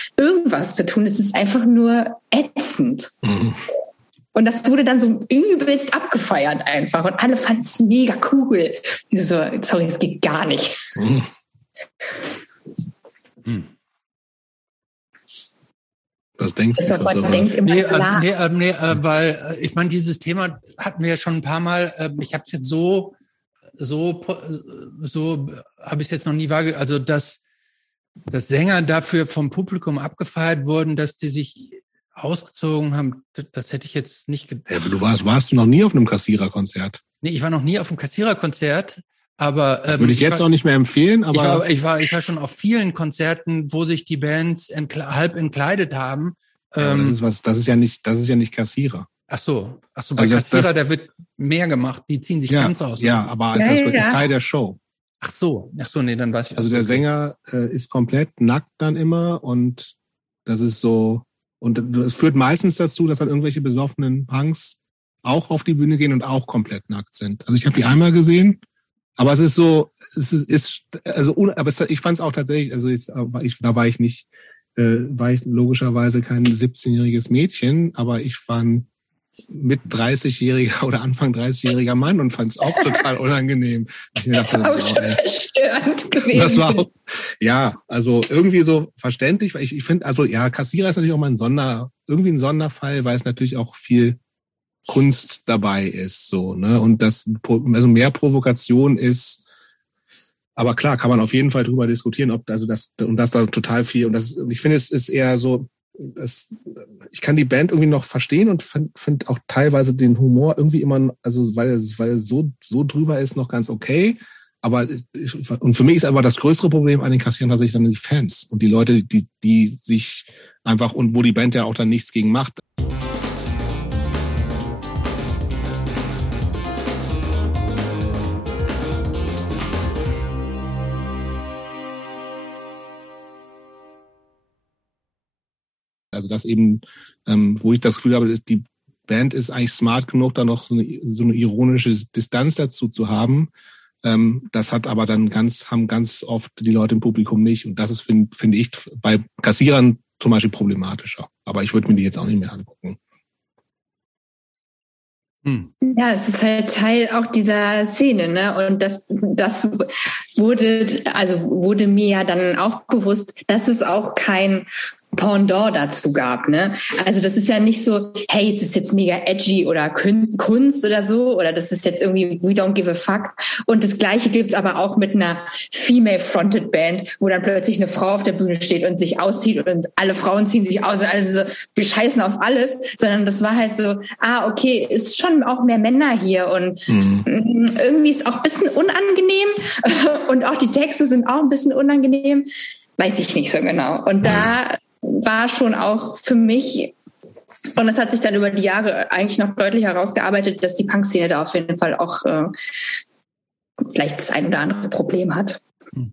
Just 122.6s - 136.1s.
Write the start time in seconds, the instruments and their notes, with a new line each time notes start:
122.78 detuned saw bass C2, analog synth pad C4 D4 G4, kick, closed hi-hat, shaker
122.91 overdriven electric guitar C3
123.01 detuned saw bass G1, string section C4 D4 G4, overdriven electric guitar C4, closed hi-hat, open hi-hat, shaker
123.14 snare, shaker
123.23 snare, clap, closed hi-hat, shaker
123.37 snare
123.46 overdriven electric guitar A#2, kick, closed hi-hat, open hi-hat, shaker
123.59 detuned saw bass A#1, snare, shaker
123.69 overdriven electric guitar D3, closed hi-hat, shaker
123.92 detuned saw bass D2, overdriven electric guitar C4, kick, closed hi-hat, open hi-hat, shaker
124.04 overdriven electric guitar F3, shaker
124.14 overdriven electric guitar F3, snare, clap, closed hi-hat, shaker
124.27 overdriven electric guitar A#2
124.37 kick, closed hi-hat, open hi-hat, shaker
124.50 snare, shaker
124.60 detuned saw bass C2, closed hi-hat, shaker
124.82 detuned saw bass G1, string section C4 D4 G4, closed hi-hat, open hi-hat, shaker
124.96 kick, shaker
125.05 snare, clap, closed hi-hat, shaker
125.18 overdriven electric guitar A#2, snare
125.28 overdriven electric guitar F3, kick, closed hi-hat, open hi-hat, shaker
125.41 detuned saw bass A#1, kick, shaker
125.51 overdriven electric guitar C3, closed hi-hat, shaker
125.64 detuned saw bass C2, snare
125.74 closed hi-hat, open hi-hat, shaker
125.86 detuned saw bass G1, overdriven electric guitar A#2, snare, shaker
125.96 overdriven electric guitar C3, snare, clap, closed hi-hat, shaker
126.09 snare
126.19 kick, closed hi-hat, open hi-hat, shaker
126.32 overdriven electric guitar A#2, snare, shaker
126.41 detuned saw bass F2, analog synth pad C4 F4 G#4, kick, closed hi-hat, shaker
126.54 overdriven electric guitar F3, high bongo, high conga
126.64 detuned saw bass C2, string section C4 F4 G#4, overdriven electric guitar F4, closed hi-hat, open hi-hat, shaker
126.77 snare, shaker
126.87 snare, clap, closed hi-hat, high bongo, high conga, shaker
127.00 snare
127.10 overdriven electric guitar D#3, kick, closed hi-hat, open hi-hat, high bongo, shaker
127.23 detuned saw bass D#2, snare, high conga, shaker
127.33 overdriven electric guitar G#3, closed hi-hat, shaker
127.44 high bongo, low conga
127.55 detuned saw bass G#2, overdriven electric guitar F4, kick, closed hi-hat, open hi-hat, shaker
127.68 overdriven electric guitar A#3, high bongo, high conga, low conga, shaker
127.78 overdriven electric guitar A#3, synth pluck C5, snare, clap, closed hi-hat, shaker
127.91 overdriven electric guitar D#3, synth pluck C5
128.00 kick, closed hi-hat, open hi-hat, high bongo, high conga, shaker
128.14 snare, shaker
128.23 detuned saw bass F2, closed hi-hat, high bongo, shaker
128.36 high conga
128.46 detuned saw bass C2, string section C4 F4 G#4, synth pluck A#4, closed hi-hat, open hi-hat, low conga, shaker
128.59 kick, high bongo, shaker
128.69 snare, clap, closed hi-hat, high conga, shaker
128.82 overdriven electric guitar D#3, snare, high bongo
128.92 overdriven electric guitar A#3, kick, closed hi-hat, open hi-hat, shaker
129.05 detuned saw bass D#2, kick, high conga, shaker
129.14 overdriven electric guitar F3, closed hi-hat, high bongo, shaker
129.28 detuned saw bass F2, snare
129.37 closed hi-hat, open hi-hat, high bongo, shaker
129.50 detuned saw bass F1, overdriven electric guitar D#3, snare, high conga, shaker
129.60 overdriven electric guitar F3, synth pluck G4, clap, open hi-hat, shaker
129.73 detuned saw bass F2, string section C4 F4 G#4, synth pluck G4, snare, high bongo
129.83 detuned saw bass C2, kick, closed hi-hat, open hi-hat, high conga, shaker
129.95 detuned saw bass C2, overdriven electric guitar D#3, string section C4 F4 G#4, synth pluck A#4, snare, high bongo, shaker
130.05 detuned saw bass C2, overdriven electric guitar C3, string section C4 D#4 G4, analog synth pad C4 C5 D#5 G5, synth pluck A#4, kick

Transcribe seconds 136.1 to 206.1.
Also das eben, ähm, wo ich das Gefühl habe, die Band ist eigentlich smart genug, da noch so eine, so eine ironische Distanz dazu zu haben, das hat aber dann ganz, haben ganz oft die Leute im Publikum nicht. Und das ist, finde find ich, bei Kassierern zum Beispiel problematischer. Aber ich würde mir die jetzt auch nicht mehr angucken. Hm. Ja, es ist halt Teil auch dieser Szene, ne? Und das, das wurde, also wurde mir ja dann auch bewusst, dass es auch kein Pendant dazu gab. Ne? Also das ist ja nicht so, hey, es ist jetzt mega edgy oder Kunst oder so, oder das ist jetzt irgendwie We don't give a fuck. Und das Gleiche gibt's aber auch mit einer female-fronted Band, wo dann plötzlich eine Frau auf der Bühne steht und sich auszieht und alle Frauen ziehen sich aus und alle so, wir scheißen auf alles, sondern das war halt so, ah, okay, ist schon auch mehr Männer hier und mhm. irgendwie ist auch ein bisschen unangenehm und auch die Texte sind auch ein bisschen unangenehm weiß ich nicht so genau. Und da war schon auch für mich und es hat sich dann über die Jahre eigentlich noch deutlich herausgearbeitet, dass die Punk-Szene da auf jeden Fall auch äh, vielleicht das ein oder andere Problem hat.